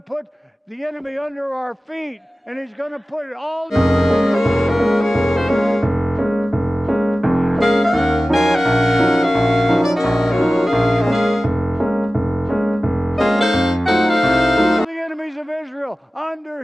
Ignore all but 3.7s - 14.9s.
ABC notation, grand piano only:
X:1
M:4/4
L:1/8
Q:"Swing" 1/4=172
K:Bbm
V:1 name="Grand piano" clef=bass
[F,,,F,,]2 [A,B,D] z F,,,2 [A,B,D] z | F,,,2 [A,B,D] z F,,,2 [A,B,D] z | F,,,2 [A,B,D] z [F,,,F,,]2 [A,B,D] z | E,,2 [F,G,DE] z B,,,2 [F,G,DE] z |
B,,,2 [F,G,DE] z B,,,2 [F,G,DE] z | B,,,2 [A,B,D] z F,,,2 [A,B,D] z | F,,,2 [A,B,D] z F,,,2 [A,B,D] z | F,,2 [G,=A,EF] z C,,2 [G,A,EF] z |]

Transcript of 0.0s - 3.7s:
put the enemy under our feet and he's going to put all